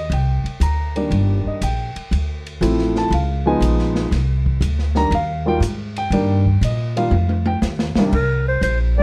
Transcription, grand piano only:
0, 0, Header, 1, 2, 480
1, 0, Start_track
1, 0, Key_signature, -3, "minor"
1, 0, Tempo, 501253
1, 104, Time_signature, 4, 2, 24, 8
1, 8639, End_track
2, 0, Start_track
2, 0, Title_t, "Grand piano"
2, 0, Program_c, 0, 0
2, 0, Note_on_c, 0, 75, 71
2, 108, Note_off_c, 0, 75, 0
2, 128, Note_on_c, 0, 79, 70
2, 600, Note_on_c, 0, 82, 79
2, 885, Note_off_c, 0, 79, 0
2, 915, Note_on_c, 0, 51, 61
2, 919, Note_on_c, 0, 55, 59
2, 923, Note_on_c, 0, 58, 60
2, 931, Note_on_c, 0, 62, 73
2, 1361, Note_off_c, 0, 82, 0
2, 1411, Note_on_c, 0, 75, 65
2, 1515, Note_off_c, 0, 51, 0
2, 1517, Note_off_c, 0, 55, 0
2, 1519, Note_off_c, 0, 58, 0
2, 1523, Note_off_c, 0, 62, 0
2, 1549, Note_off_c, 0, 75, 0
2, 1564, Note_on_c, 0, 79, 76
2, 2323, Note_off_c, 0, 79, 0
2, 2500, Note_on_c, 0, 53, 68
2, 2507, Note_on_c, 0, 57, 62
2, 2510, Note_on_c, 0, 60, 60
2, 2514, Note_on_c, 0, 64, 77
2, 2851, Note_on_c, 0, 81, 89
2, 2981, Note_off_c, 0, 53, 0
2, 2985, Note_off_c, 0, 57, 0
2, 2986, Note_off_c, 0, 60, 0
2, 2988, Note_off_c, 0, 64, 0
2, 2989, Note_off_c, 0, 81, 0
2, 3005, Note_on_c, 0, 77, 63
2, 3311, Note_on_c, 0, 53, 73
2, 3313, Note_off_c, 0, 77, 0
2, 3317, Note_on_c, 0, 56, 69
2, 3322, Note_on_c, 0, 59, 73
2, 3323, Note_on_c, 0, 80, 87
2, 3325, Note_on_c, 0, 63, 82
2, 3465, Note_off_c, 0, 80, 0
2, 3912, Note_off_c, 0, 53, 0
2, 3915, Note_off_c, 0, 56, 0
2, 3918, Note_off_c, 0, 59, 0
2, 3919, Note_off_c, 0, 63, 0
2, 4743, Note_on_c, 0, 51, 78
2, 4745, Note_on_c, 0, 55, 67
2, 4754, Note_on_c, 0, 58, 62
2, 4756, Note_on_c, 0, 62, 74
2, 4761, Note_on_c, 0, 82, 108
2, 4884, Note_off_c, 0, 51, 0
2, 4885, Note_off_c, 0, 55, 0
2, 4889, Note_off_c, 0, 58, 0
2, 4890, Note_off_c, 0, 62, 0
2, 4903, Note_off_c, 0, 82, 0
2, 4930, Note_on_c, 0, 77, 86
2, 5224, Note_on_c, 0, 51, 78
2, 5229, Note_on_c, 0, 55, 71
2, 5235, Note_off_c, 0, 77, 0
2, 5236, Note_on_c, 0, 58, 68
2, 5238, Note_on_c, 0, 65, 84
2, 5248, Note_on_c, 0, 79, 101
2, 5334, Note_off_c, 0, 79, 0
2, 5364, Note_off_c, 0, 51, 0
2, 5366, Note_off_c, 0, 55, 0
2, 5370, Note_off_c, 0, 58, 0
2, 5371, Note_off_c, 0, 65, 0
2, 5725, Note_on_c, 0, 79, 99
2, 5863, Note_on_c, 0, 51, 70
2, 5864, Note_on_c, 0, 55, 69
2, 5868, Note_on_c, 0, 58, 66
2, 5876, Note_on_c, 0, 62, 77
2, 6158, Note_off_c, 0, 51, 0
2, 6159, Note_off_c, 0, 55, 0
2, 6160, Note_off_c, 0, 58, 0
2, 6164, Note_off_c, 0, 62, 0
2, 6312, Note_off_c, 0, 79, 0
2, 6362, Note_on_c, 0, 75, 70
2, 6668, Note_on_c, 0, 51, 73
2, 6671, Note_off_c, 0, 75, 0
2, 6671, Note_on_c, 0, 55, 64
2, 6677, Note_on_c, 0, 77, 82
2, 6678, Note_on_c, 0, 58, 67
2, 6684, Note_on_c, 0, 65, 77
2, 6806, Note_off_c, 0, 51, 0
2, 6808, Note_off_c, 0, 55, 0
2, 6812, Note_off_c, 0, 58, 0
2, 6814, Note_off_c, 0, 65, 0
2, 7121, Note_off_c, 0, 77, 0
2, 7153, Note_on_c, 0, 79, 94
2, 7244, Note_off_c, 0, 79, 0
2, 7640, Note_on_c, 0, 36, 77
2, 7643, Note_on_c, 0, 51, 67
2, 7645, Note_on_c, 0, 55, 72
2, 7647, Note_on_c, 0, 58, 70
2, 7654, Note_on_c, 0, 62, 78
2, 7773, Note_off_c, 0, 36, 0
2, 7775, Note_off_c, 0, 51, 0
2, 7775, Note_off_c, 0, 55, 0
2, 7776, Note_off_c, 0, 58, 0
2, 7780, Note_off_c, 0, 62, 0
2, 8596, Note_on_c, 0, 51, 56
2, 8597, Note_on_c, 0, 55, 58
2, 8604, Note_on_c, 0, 58, 55
2, 8610, Note_on_c, 0, 62, 61
2, 8639, Note_off_c, 0, 51, 0
2, 8639, Note_off_c, 0, 55, 0
2, 8639, Note_off_c, 0, 58, 0
2, 8639, Note_off_c, 0, 62, 0
2, 8639, End_track
0, 0, End_of_file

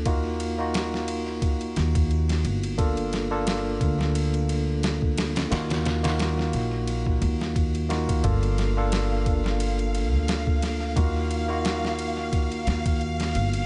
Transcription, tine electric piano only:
0, 0, Header, 1, 2, 480
1, 0, Start_track
1, 0, Tempo, 681818
1, 40, Time_signature, 4, 2, 24, 8
1, 9610, End_track
2, 0, Start_track
2, 0, Title_t, "Tine electric piano"
2, 0, Program_c, 0, 4
2, 0, Control_c, 0, 64, 127
2, 39, Note_on_c, 0, 58, 82
2, 42, Note_on_c, 0, 63, 77
2, 44, Note_on_c, 0, 65, 71
2, 49, Control_c, 0, 64, 0
2, 49, Note_on_c, 0, 66, 89
2, 183, Control_c, 0, 64, 127
2, 381, Note_off_c, 0, 58, 0
2, 382, Note_off_c, 0, 63, 0
2, 383, Note_off_c, 0, 65, 0
2, 385, Note_off_c, 0, 66, 0
2, 412, Note_on_c, 0, 58, 76
2, 416, Note_on_c, 0, 63, 73
2, 420, Note_on_c, 0, 65, 67
2, 426, Note_on_c, 0, 66, 83
2, 1934, Note_off_c, 0, 58, 0
2, 1936, Note_off_c, 0, 63, 0
2, 1938, Note_off_c, 0, 65, 0
2, 1941, Note_off_c, 0, 66, 0
2, 1956, Note_on_c, 0, 58, 81
2, 1957, Note_on_c, 0, 62, 73
2, 1960, Note_on_c, 0, 65, 74
2, 1963, Note_on_c, 0, 69, 89
2, 1970, Control_c, 0, 64, 0
2, 2081, Control_c, 0, 64, 127
2, 2299, Note_off_c, 0, 58, 0
2, 2299, Note_off_c, 0, 62, 0
2, 2301, Note_off_c, 0, 65, 0
2, 2303, Note_off_c, 0, 69, 0
2, 2330, Note_on_c, 0, 58, 83
2, 2330, Note_on_c, 0, 62, 79
2, 2333, Note_on_c, 0, 65, 76
2, 2336, Note_on_c, 0, 69, 91
2, 2397, Note_off_c, 0, 58, 0
2, 2398, Note_off_c, 0, 62, 0
2, 2399, Note_off_c, 0, 65, 0
2, 2400, Note_off_c, 0, 69, 0
2, 3877, Note_on_c, 0, 58, 87
2, 3880, Note_on_c, 0, 63, 72
2, 3883, Note_on_c, 0, 65, 76
2, 3884, Note_on_c, 0, 66, 88
2, 3890, Control_c, 0, 64, 0
2, 4031, Control_c, 0, 64, 127
2, 4220, Note_off_c, 0, 58, 0
2, 4221, Note_off_c, 0, 63, 0
2, 4222, Note_off_c, 0, 65, 0
2, 4223, Note_off_c, 0, 66, 0
2, 4246, Note_on_c, 0, 58, 81
2, 4249, Note_on_c, 0, 63, 69
2, 4254, Note_on_c, 0, 65, 72
2, 4258, Note_on_c, 0, 66, 79
2, 5535, Note_off_c, 0, 58, 0
2, 5536, Note_off_c, 0, 63, 0
2, 5539, Note_off_c, 0, 65, 0
2, 5541, Note_off_c, 0, 66, 0
2, 5553, Note_on_c, 0, 58, 81
2, 5560, Note_on_c, 0, 63, 73
2, 5560, Note_on_c, 0, 65, 72
2, 5563, Note_on_c, 0, 66, 86
2, 5771, Note_off_c, 0, 58, 0
2, 5774, Note_off_c, 0, 63, 0
2, 5774, Note_off_c, 0, 65, 0
2, 5776, Note_off_c, 0, 66, 0
2, 5796, Note_on_c, 0, 58, 81
2, 5800, Note_on_c, 0, 62, 74
2, 5801, Note_on_c, 0, 65, 75
2, 5805, Note_on_c, 0, 69, 89
2, 5809, Control_c, 0, 64, 0
2, 5926, Control_c, 0, 64, 127
2, 6139, Note_off_c, 0, 58, 0
2, 6141, Note_off_c, 0, 62, 0
2, 6142, Note_off_c, 0, 65, 0
2, 6143, Note_off_c, 0, 69, 0
2, 6173, Note_on_c, 0, 58, 77
2, 6177, Note_on_c, 0, 62, 77
2, 6177, Note_on_c, 0, 65, 75
2, 6182, Note_on_c, 0, 69, 88
2, 6239, Note_off_c, 0, 58, 0
2, 6241, Note_off_c, 0, 62, 0
2, 6241, Note_off_c, 0, 65, 0
2, 6244, Note_off_c, 0, 69, 0
2, 7714, Note_on_c, 0, 58, 84
2, 7716, Note_on_c, 0, 63, 77
2, 7720, Note_on_c, 0, 65, 77
2, 7722, Note_on_c, 0, 66, 90
2, 7730, Control_c, 0, 64, 0
2, 7872, Control_c, 0, 64, 127
2, 8058, Note_off_c, 0, 58, 0
2, 8059, Note_off_c, 0, 63, 0
2, 8061, Note_off_c, 0, 65, 0
2, 8062, Note_off_c, 0, 66, 0
2, 8083, Note_on_c, 0, 58, 82
2, 8086, Note_on_c, 0, 63, 65
2, 8092, Note_on_c, 0, 65, 72
2, 8096, Note_on_c, 0, 66, 89
2, 9609, Note_off_c, 0, 58, 0
2, 9610, Note_off_c, 0, 63, 0
2, 9610, Note_off_c, 0, 65, 0
2, 9610, Note_off_c, 0, 66, 0
2, 9610, End_track
0, 0, End_of_file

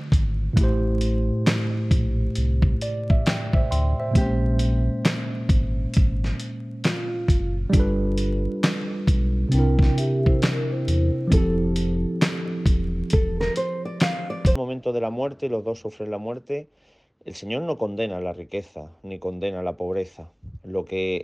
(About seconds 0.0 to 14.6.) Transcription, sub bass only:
0, 0, Header, 1, 2, 480
1, 0, Start_track
1, 0, Key_signature, -1, "major"
1, 0, Tempo, 895522
1, 307, Time_signature, 4, 2, 24, 8
1, 7801, End_track
2, 0, Start_track
2, 0, Title_t, "Sub bass"
2, 0, Program_c, 0, 38
2, 67, Note_on_c, 0, 32, 93
2, 265, Note_off_c, 0, 32, 0
2, 308, Note_on_c, 0, 33, 113
2, 703, Note_off_c, 0, 33, 0
2, 1027, Note_on_c, 0, 34, 91
2, 1224, Note_off_c, 0, 34, 0
2, 1273, Note_on_c, 0, 36, 106
2, 1468, Note_off_c, 0, 36, 0
2, 1991, Note_on_c, 0, 38, 92
2, 2114, Note_off_c, 0, 38, 0
2, 2228, Note_on_c, 0, 34, 110
2, 2623, Note_off_c, 0, 34, 0
2, 2946, Note_on_c, 0, 32, 83
2, 3144, Note_off_c, 0, 32, 0
2, 3201, Note_on_c, 0, 32, 100
2, 3393, Note_off_c, 0, 32, 0
2, 3907, Note_on_c, 0, 30, 99
2, 4104, Note_off_c, 0, 30, 0
2, 4148, Note_on_c, 0, 31, 119
2, 4543, Note_off_c, 0, 31, 0
2, 4868, Note_on_c, 0, 35, 87
2, 5065, Note_off_c, 0, 35, 0
2, 5110, Note_on_c, 0, 36, 104
2, 5307, Note_off_c, 0, 36, 0
2, 5831, Note_on_c, 0, 40, 93
2, 5953, Note_off_c, 0, 40, 0
2, 6068, Note_on_c, 0, 29, 118
2, 6463, Note_off_c, 0, 29, 0
2, 6787, Note_on_c, 0, 28, 98
2, 6985, Note_off_c, 0, 28, 0
2, 7041, Note_on_c, 0, 28, 99
2, 7233, Note_off_c, 0, 28, 0
2, 7747, Note_on_c, 0, 28, 88
2, 7801, Note_off_c, 0, 28, 0
2, 7801, End_track
0, 0, End_of_file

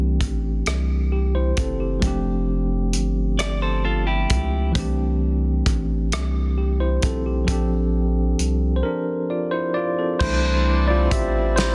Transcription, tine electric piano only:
0, 0, Header, 1, 2, 480
1, 0, Start_track
1, 0, Tempo, 909091
1, 1069, Time_signature, 6, 3, 24, 8
1, 6199, End_track
2, 0, Start_track
2, 0, Title_t, "Tine electric piano"
2, 0, Program_c, 0, 4
2, 0, Control_c, 0, 64, 127
2, 0, Note_on_c, 0, 52, 62
2, 0, Note_on_c, 0, 57, 55
2, 0, Note_on_c, 0, 60, 57
2, 0, Note_on_c, 0, 62, 58
2, 0, Note_on_c, 0, 67, 67
2, 571, Note_off_c, 0, 60, 0
2, 575, Note_off_c, 0, 62, 0
2, 585, Note_off_c, 0, 67, 0
2, 592, Note_on_c, 0, 67, 56
2, 704, Note_off_c, 0, 67, 0
2, 712, Note_on_c, 0, 72, 60
2, 714, Note_on_c, 0, 64, 50
2, 825, Note_off_c, 0, 72, 0
2, 826, Note_off_c, 0, 64, 0
2, 832, Note_on_c, 0, 69, 57
2, 834, Note_on_c, 0, 60, 54
2, 944, Note_off_c, 0, 69, 0
2, 946, Note_off_c, 0, 60, 0
2, 951, Note_on_c, 0, 67, 51
2, 1038, Note_off_c, 0, 52, 0
2, 1044, Note_off_c, 0, 57, 0
2, 1054, Note_on_c, 0, 53, 60
2, 1063, Note_on_c, 0, 56, 49
2, 1073, Note_on_c, 0, 60, 62
2, 1075, Control_c, 0, 64, 0
2, 1084, Note_on_c, 0, 62, 63
2, 1087, Note_off_c, 0, 67, 0
2, 1093, Note_on_c, 0, 67, 71
2, 1096, Note_on_c, 0, 57, 59
2, 1100, Note_off_c, 0, 56, 0
2, 1169, Control_c, 0, 64, 127
2, 2480, Note_off_c, 0, 53, 0
2, 2490, Note_off_c, 0, 60, 0
2, 2490, Note_on_c, 0, 52, 64
2, 2494, Note_off_c, 0, 57, 0
2, 2495, Note_off_c, 0, 62, 0
2, 2500, Note_off_c, 0, 67, 0
2, 2500, Note_on_c, 0, 57, 59
2, 2510, Note_on_c, 0, 60, 58
2, 2516, Control_c, 0, 64, 0
2, 2521, Note_on_c, 0, 62, 59
2, 2531, Note_on_c, 0, 67, 71
2, 2619, Control_c, 0, 64, 127
2, 3450, Note_off_c, 0, 60, 0
2, 3456, Note_off_c, 0, 62, 0
2, 3461, Note_off_c, 0, 67, 0
2, 3472, Note_on_c, 0, 67, 56
2, 3584, Note_off_c, 0, 67, 0
2, 3592, Note_on_c, 0, 72, 63
2, 3594, Note_on_c, 0, 64, 53
2, 3705, Note_off_c, 0, 72, 0
2, 3706, Note_off_c, 0, 64, 0
2, 3712, Note_on_c, 0, 69, 61
2, 3717, Note_on_c, 0, 60, 51
2, 3825, Note_off_c, 0, 69, 0
2, 3827, Note_off_c, 0, 60, 0
2, 3834, Note_on_c, 0, 67, 52
2, 3918, Note_off_c, 0, 52, 0
2, 3923, Note_off_c, 0, 57, 0
2, 3931, Note_on_c, 0, 53, 65
2, 3943, Note_on_c, 0, 69, 60
2, 3953, Note_on_c, 0, 60, 63
2, 3956, Control_c, 0, 64, 0
2, 3963, Note_on_c, 0, 62, 59
2, 3966, Note_off_c, 0, 67, 0
2, 3972, Note_on_c, 0, 67, 71
2, 4034, Control_c, 0, 64, 127
2, 4626, Note_on_c, 0, 72, 57
2, 4663, Note_on_c, 0, 70, 79
2, 4666, Note_off_c, 0, 72, 0
2, 4668, Note_off_c, 0, 62, 0
2, 4674, Note_on_c, 0, 62, 62
2, 4892, Note_off_c, 0, 60, 0
2, 4902, Note_off_c, 0, 67, 0
2, 4911, Note_on_c, 0, 74, 54
2, 4915, Note_on_c, 0, 65, 47
2, 5005, Note_off_c, 0, 70, 0
2, 5010, Note_off_c, 0, 62, 0
2, 5023, Note_on_c, 0, 72, 80
2, 5024, Note_off_c, 0, 74, 0
2, 5026, Note_off_c, 0, 65, 0
2, 5033, Note_on_c, 0, 64, 65
2, 5144, Note_off_c, 0, 64, 0
2, 5144, Note_on_c, 0, 74, 83
2, 5156, Note_on_c, 0, 65, 64
2, 5253, Note_off_c, 0, 74, 0
2, 5257, Note_off_c, 0, 72, 0
2, 5262, Note_off_c, 0, 65, 0
2, 5266, Note_off_c, 0, 69, 0
2, 5273, Note_on_c, 0, 69, 56
2, 5275, Note_on_c, 0, 60, 44
2, 5359, Note_off_c, 0, 53, 0
2, 5383, Note_on_c, 0, 72, 99
2, 5388, Note_on_c, 0, 52, 54
2, 5389, Note_on_c, 0, 57, 50
2, 5392, Note_on_c, 0, 62, 60
2, 5395, Note_on_c, 0, 64, 76
2, 5396, Control_c, 0, 64, 0
2, 5484, Control_c, 0, 64, 127
2, 5499, Note_off_c, 0, 69, 0
2, 5500, Note_off_c, 0, 60, 0
2, 5731, Note_off_c, 0, 64, 0
2, 5743, Note_on_c, 0, 74, 100
2, 5755, Note_on_c, 0, 65, 77
2, 5757, Note_off_c, 0, 72, 0
2, 5864, Note_off_c, 0, 65, 0
2, 5867, Note_on_c, 0, 76, 97
2, 5870, Note_off_c, 0, 74, 0
2, 5880, Note_on_c, 0, 67, 82
2, 6087, Note_off_c, 0, 52, 0
2, 6088, Note_off_c, 0, 57, 0
2, 6089, Note_off_c, 0, 62, 0
2, 6098, Note_off_c, 0, 67, 0
2, 6104, Note_on_c, 0, 72, 98
2, 6115, Note_off_c, 0, 76, 0
2, 6115, Note_on_c, 0, 64, 74
2, 6199, Note_off_c, 0, 64, 0
2, 6199, Note_off_c, 0, 72, 0
2, 6199, End_track
0, 0, End_of_file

